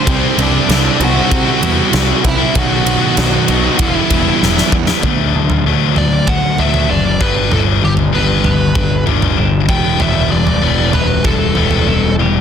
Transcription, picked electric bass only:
0.07 C2
0.38 C2
0.69 C2
1.00 C2
1.31 C3
1.62 E2
1.93 C2
2.24 C2
2.55 B1
3.17 B1
3.49 B1
3.79 E1
4.10 E1
4.43 E1
4.72 E2
5.03 D2
5.35 D2
5.66 D2
6.28 D2
6.60 D2
6.90 F#1
7.21 G1
7.53 G1
7.84 G1
8.14 G1
8.75 G1
9.07 G1
9.38 G1
9.68 E1
10.00 E1
10.31 E1
10.62 E1
11.25 E1
11.56 E1
11.87 E1
12.18 E1

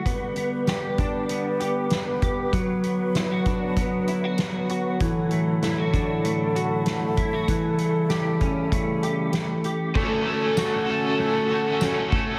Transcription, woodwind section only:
Already playing: D3
0.06 G3 B3 G4 B4
2.53 F#3 F#4
5.01 A2 D3 A3 E4 A4
7.48 C#3 G3
9.95 D3 A3 C#4 F#4 A4

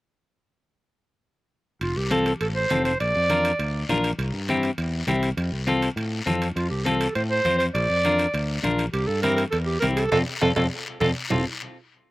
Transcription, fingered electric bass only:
1.81 F1
1.96 C2
2.41 A1
2.71 F1
3.01 A#1
3.16 F2
3.59 D2
3.89 A#1
4.18 C2
4.33 G2
4.78 E2
5.07 C2
5.37 F2
5.52 C2
5.96 A2
6.27 F2
6.56 F2
6.71 C2
7.15 A2
7.45 F2
7.74 A#1
7.89 F2
8.34 D2
8.63 A#1
8.93 C2
9.08 G2
9.53 E2
9.83 C2
10.12 F2
10.42 F2
10.56 F2
11.01 F2
11.31 F1

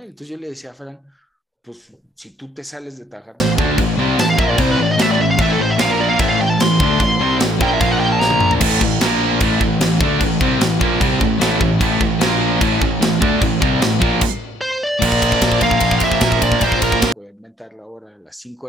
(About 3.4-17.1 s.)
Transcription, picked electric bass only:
Already playing: A1
3.58 D2
3.78 A1
3.98 C2
4.18 A1
4.38 A#1
4.58 C2
4.79 A1
5.00 A1
5.20 A1
5.39 A1
5.60 A1
5.80 A#1
6.19 A1
6.40 A1
6.59 A1
6.80 D2
7.00 A1
7.19 C2
7.39 A1
7.61 A#1
7.81 A#1
8.61 A1
8.81 A1
9.01 A#1
9.41 A1
9.61 A1
9.81 A1
10.00 D2
10.20 A1
10.41 C2
10.60 A1
10.81 A#1
11.01 C2
11.20 A1
11.40 A1
11.61 A1
11.81 A1
12.00 A1
12.20 A#1
12.61 A1
12.81 A1
13.01 A1
13.22 D2
13.42 A1
13.62 C2
13.82 A1
14.01 A#1
15.02 A#1
15.41 A#1
15.61 A#1
15.81 A#1
16.01 A#1
16.22 A#1
16.62 A#1
17.02 A#1

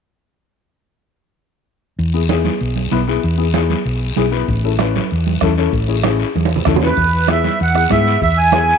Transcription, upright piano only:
2.14 B3 E4 G#4
2.29 B3 E4 G#4
2.92 B3 E4 B4
3.08 B3 E4 G#4
3.38 B3 E4 G#4
3.53 B3 E4 G#4
4.17 B3 E4 G#4
4.31 B3 E4 B4
4.64 C#4 E4 A4
4.79 C#4 E4 B4
5.42 C#4 E4 A4
5.58 C#4 E4 A4
5.88 C#4 E4 G#4
6.04 C#4 E4 G#4
6.66 C#4 E4 A4
6.82 C#4 E4 B4
7.28 B3 E4 G#4
7.74 B3 E4 G#4
7.89 B3 E4 G#4
8.53 B3 E4 G#4

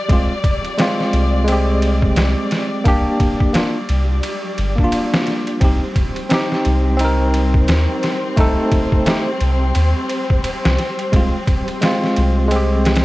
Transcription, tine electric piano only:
0.09 G#3 C4
0.13 F4
0.77 G#3 C4 F4
1.44 G#3 C4
1.52 G4
2.84 A#3 D4 G4
3.53 A#3 D4
3.57 F4
4.76 A#3
4.80 D4
4.84 F4
5.60 C4 D#4
5.64 G4
6.29 C4 D#4
6.34 G4
6.97 C4 D#4
7.05 A#4
8.36 A3 D#4 A4
9.06 A3 D#4 G4
11.12 G#3 C4
11.16 F4
11.81 G#3 C4
11.85 F4
12.48 G#3
12.52 C4 G4

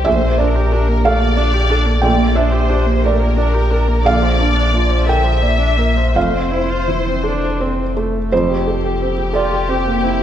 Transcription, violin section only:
0.07 C5
0.39 A#4
1.05 D5
2.06 D5
2.36 C5
3.04 A#4
4.03 D5
5.09 E5
6.15 C5
8.33 G4

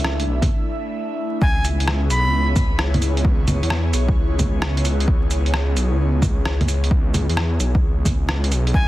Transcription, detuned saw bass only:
Already playing: C#2
0.27 B1
0.42 C#2
1.42 C#2
2.10 B1
2.25 C#2
3.63 E2
3.93 B1
4.08 C#2
5.08 C#2
5.76 B1
5.92 C#2
7.29 E2
7.60 B1
7.75 C#2
8.51 B1
8.74 C#2

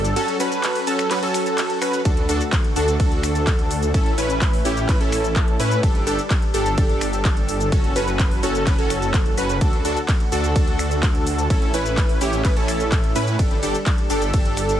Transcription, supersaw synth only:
Already playing: D4 G4 A4
0.16 C#4 F#4 A4
0.40 C#4 F#4 B4
0.87 C#4 F#4 A4
1.11 C#4 F#4 B4
1.23 C#4 F#4 A4
1.82 C#4 F#4 B4
2.05 D4 F#4 A4
2.29 D4 F#4 A4
2.76 D4 F#4 A4
3.00 D4 F#4 A4
3.94 C#4 E4 A4
4.18 C#4 E4 B4
4.65 C#4 E4 G4
4.89 C#4 E4 B4
5.01 C#4 E4 A4
5.60 C#4 E4 B4
5.83 D4 G4 A4
6.07 D4 G4 A4
6.54 D4 G4 A4
6.78 D4 G4 A4
7.72 C#4 F#4 A4
7.96 C#4 F#4 B4
8.43 C#4 F#4 A4
8.67 F#4 B4
8.78 C#4 F#4 A4
9.38 C#4 F#4 B4
9.61 D4 F#4 A4
9.85 D4 F#4 A4
10.32 D4 F#4 A4
10.56 D4 F#4 A4
11.50 C#4 E4 A4
11.74 C#4 E4 B4
12.21 C#4 E4 G4
12.45 C#4 E4 B4
12.57 C#4 E4 A4
13.16 C#4 E4 B4
13.39 D4 G4 A4
13.63 D4 G4 A4
14.10 D4 G4 A4
14.34 D4 G4 A4

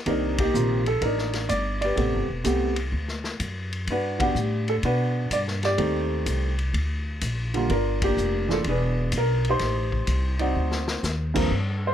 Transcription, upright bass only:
0.06 C2
0.54 A#1
1.01 A1
1.49 G1
1.97 A1
2.13 G1
2.29 E1
2.45 C2
2.92 D2
3.40 F#2
3.87 G2
4.35 A2
4.83 B2
5.30 G2
5.78 D#2
6.26 C2
6.73 D2
7.22 A#1
7.69 G1
8.17 F1
8.64 E1
9.12 B1
9.60 A1
10.07 C2
10.55 D2
11.03 D#2
11.51 G2

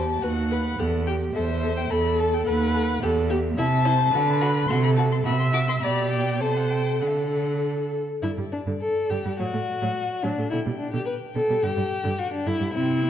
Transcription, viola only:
Already playing: G4
0.23 F#4
0.52 B4
0.79 A4
1.07 G4
1.35 C5
1.91 A4
2.47 B4
3.03 A4
3.30 G4
3.58 E5
3.85 C5
4.13 B4
4.70 A4
5.26 E5
5.83 D5
6.41 C5
7.02 A4
8.23 D3
8.38 G3
8.67 D3
9.11 D3
9.25 G3
9.39 F#3
9.53 A3
9.82 F#3
10.24 F#3
10.38 A3
10.52 D3
10.66 G3
10.93 D3
11.35 D3
11.49 G3
11.63 D3
11.77 G3
12.04 D3
12.46 D3
12.60 G3
12.74 C4
13.01 B3

